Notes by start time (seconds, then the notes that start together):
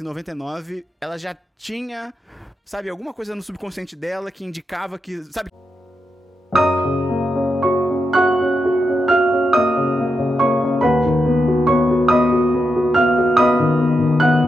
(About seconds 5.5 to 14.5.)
Already playing: F#2 A#3 C#4 F#4 A#4
6.52 F#2 D#6
6.57 D#5 A#5
6.84 C#3
7.09 A#3
7.35 C#4
7.62 F#4 C#5 C#6
7.90 C#4
8.13 F#4 F#5 C#6 F#6
8.41 C#4
8.65 F#4
8.88 C#4
9.08 F#4 F5 F6
9.32 C#4
9.53 A#3 D#5 D#6
9.77 C#3
9.99 A#3
10.19 C#3
10.39 A#3 C#5 C#6
10.63 C#3
10.81 D#2 B4 F#5 B5
11.05 D#3
11.26 B3
11.48 F#4
11.67 B3 C#5 C#6
11.91 F#4
12.08 B3 D#5 B5 D#6
12.32 F#4
12.54 B3
12.76 F#4
12.94 B3 F5 F6
13.18 F#4
13.37 B3 D#5 B5 D#6
13.59 D#3
13.79 B3
13.99 D#3
14.20 B3 F#5 F#6
14.44 D#3